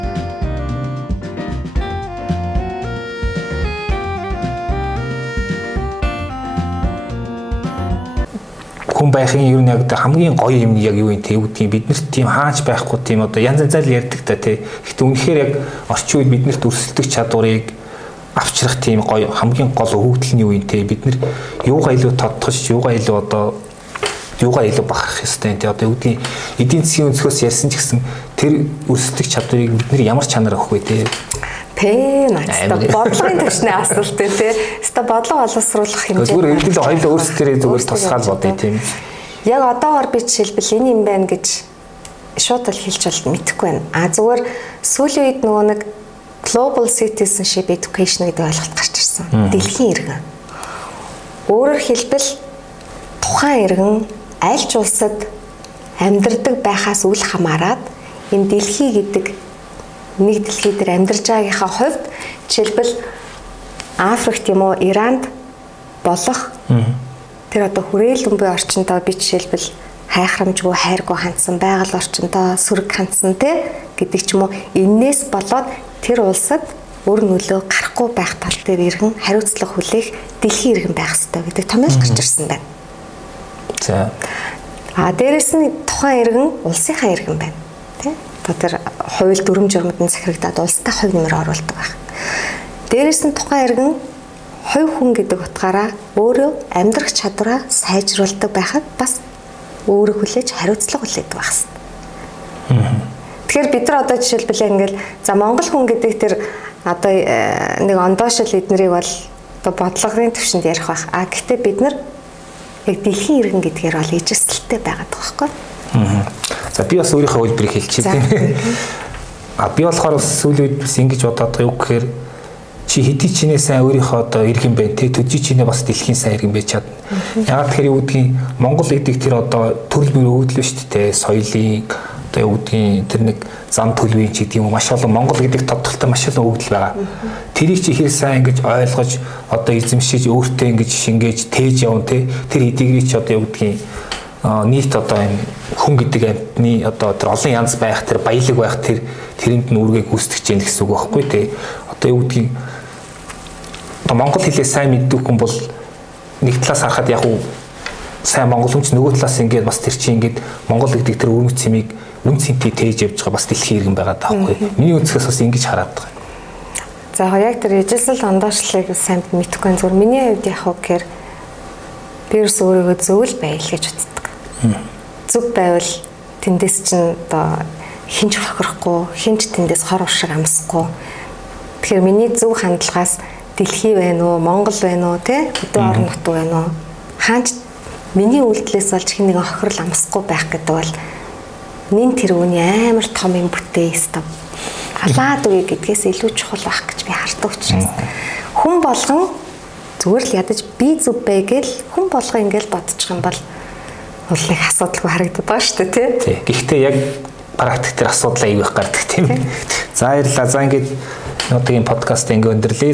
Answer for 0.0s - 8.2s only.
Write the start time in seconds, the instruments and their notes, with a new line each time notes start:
Already playing: fingered electric bass G2, tenor saxophone F4, ambient pad D5
0.03 grand piano A3 B3 D4 G4, kick, snare, ride
0.15 fingered electric bass F1, snare, hi-hat pedal, ride
0.30 ride
0.41 fingered electric bass C2, grand piano D#3 G3 A#3 D4, tenor saxophone D#4, ambient pad A#5 C6, kick, hi-hat pedal, low conga
0.57 tenor saxophone D4, ride
0.69 fingered electric bass C3, hi-hat pedal, ride, high conga
0.83 ride, high conga
0.96 hi-hat pedal
1.09 fingered electric bass G2, grand piano D4 D#4, kick, ride, high conga, low conga
1.22 grand piano G3 A#3 D4 F4, snare, hi-hat pedal
1.37 grand piano G3 A#3 D4 D#4, muted fingered electric bass stroke, snare
1.48 fingered electric bass C2, grand piano D4 D#4, snare, hi-hat pedal, high conga, low conga
1.65 snare
1.75 fingered electric bass G1, grand piano A3 A#3 C4 F4, kick, hi-hat pedal, ride
1.81 tenor saxophone G4
1.90 fingered electric bass F1, grand piano C4 F4, ride
2.02 fingered electric bass G1, hi-hat pedal
2.07 tenor saxophone F4
2.17 grand piano A3 A#3 C4 D4, ride
2.28 fingered electric bass F2, snare, hi-hat pedal, ride
2.43 ride
2.55 fingered electric bass F#1, grand piano F#3 A#3 C4 F4, ambient pad D5 C6, kick, snare, hi-hat pedal, low conga
2.59 tenor saxophone F#4
2.70 ride
2.82 fingered electric bass A#1, tenor saxophone A#4, hi-hat pedal, ride
2.96 ride, high conga
3.07 muted fingered electric bass stroke, hi-hat pedal
3.22 fingered electric bass F#1, grand piano C4 F#4, kick, ride, high conga
3.35 grand piano F#3 A#3 C4 D4, muted fingered electric bass stroke, snare, hi-hat pedal, ride
3.50 fingered electric bass D2, grand piano F#3 A#3 C4 F4, snare, ride
3.61 grand piano C4 D4, tenor saxophone G#4, kick, hi-hat pedal, high conga, low conga
3.77 snare, ride
3.89 fingered electric bass G1, grand piano A3 B3 D4 F4, tenor saxophone G4, kick, hi-hat pedal, ride
4.04 fingered electric bass F1, grand piano D4 F4, ride
4.15 fingered electric bass G2, tenor saxophone F4, hi-hat pedal
4.24 tenor saxophone G4
4.30 grand piano A3 B3 D4 F4, tenor saxophone F4, kick, snare, ride
4.41 fingered electric bass B1, snare, hi-hat pedal, ride
4.57 ride
4.68 fingered electric bass C2, grand piano G3 A#3 D4 D#4, tenor saxophone G4, ambient pad A#5 C6, kick, hi-hat pedal, low conga
4.84 ride
4.96 fingered electric bass C3, tenor saxophone A#4, hi-hat pedal, ride
5.10 ride, high conga
5.22 hi-hat pedal
5.37 fingered electric bass G2, grand piano D4 F4, kick, ride, high conga
5.49 grand piano G3 A#3 D4 F4, snare, hi-hat pedal, ride
5.63 grand piano G3 A#3 D4 F4, muted fingered electric bass stroke, ride
5.76 fingered electric bass C2, grand piano D4 D#4, tenor saxophone G4, kick, hi-hat pedal, high conga, low conga
5.91 ride
6.02 fingered electric bass G1, grand piano A3 A#3 C4 F4, tenor saxophone D4, kick, hi-hat pedal, ride
6.17 fingered electric bass F1, grand piano C4 F4, ride
6.29 fingered electric bass G1, tenor saxophone C4, hi-hat pedal
6.43 grand piano A3 A#3 C4 F4, snare, ride
6.56 fingered electric bass F2, snare, hi-hat pedal, ride
6.72 ride
6.82 fingered electric bass F#1, grand piano F#3 A#3 C4 F4, tenor saxophone D4, ambient pad D5 A#5 C6, kick, snare, hi-hat pedal, low conga
6.97 ride
7.09 fingered electric bass A#1, tenor saxophone A#3, hi-hat pedal, ride
7.25 ride, high conga
7.36 muted fingered electric bass stroke, hi-hat pedal
7.51 fingered electric bass F#1, grand piano C4 F4, kick, ride, high conga
7.63 grand piano F#3 A#3 C4 D4, tenor saxophone C4, muted fingered electric bass stroke, snare, hi-hat pedal, ride
7.77 fingered electric bass F#2, grand piano F#3 A#3 C4 F4, ride
7.89 tenor saxophone B3, grand piano C4 G#4, kick, hi-hat pedal, low conga
8.05 snare, ride
8.16 fingered electric bass G1, grand piano F3 A3 B3 D4, ambient pad F4 G5 B5, kick, hi-hat pedal, ride